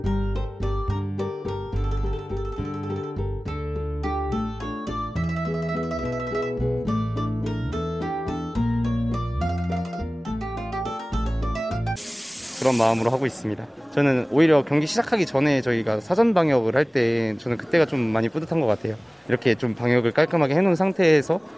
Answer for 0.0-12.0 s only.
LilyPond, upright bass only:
\new Staff \with { instrumentName = "Upright bass" } { \clef bass \time 6/8 \key g \minor \tempo 4. = 70 g,,4 g,,8 g,4 g,,8 | g,,4 g,,8 g,4 g,,8 | \key d \minor d,4. a,,4 a,,8 | e,4. b,,4 b,,8 |
a,,4. e,4 e,8 | bes,,4. f,4 e,8 | a,,4. a,,4 a,,8 | }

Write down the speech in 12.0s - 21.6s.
그런 마음으로 하고 있습니다. 저는 오히려 경기 시작하기 전에 저희가 사전 방역을 할 때 저는 그때가 좀 많이 뿌듯한 것 같아요. 이렇게 좀 방역을 깔끔하게 해놓은 상태에서